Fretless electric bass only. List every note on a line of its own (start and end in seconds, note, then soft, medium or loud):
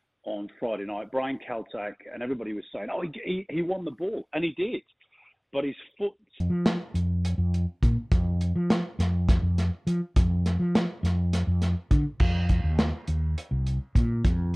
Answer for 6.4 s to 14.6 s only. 6.50 6.77 F3 medium
6.94 7.34 F2 medium
7.38 7.65 F2 medium
7.83 7.96 A#2 medium
8.12 8.51 F2 loud
8.55 8.82 F3 medium
8.99 9.39 F2 medium
9.42 9.69 F2 medium
9.87 10.00 F3 medium
10.16 10.56 F2 medium
10.59 10.86 F3 medium
11.03 11.43 F2 medium
11.47 11.73 F2 medium
11.91 12.04 D3 medium
12.20 12.60 F2 medium
12.64 12.90 D#2 medium
13.08 13.34 D#2 medium
13.51 13.78 C2 medium
13.95 14.22 A#2 medium
14.25 14.56 F2 medium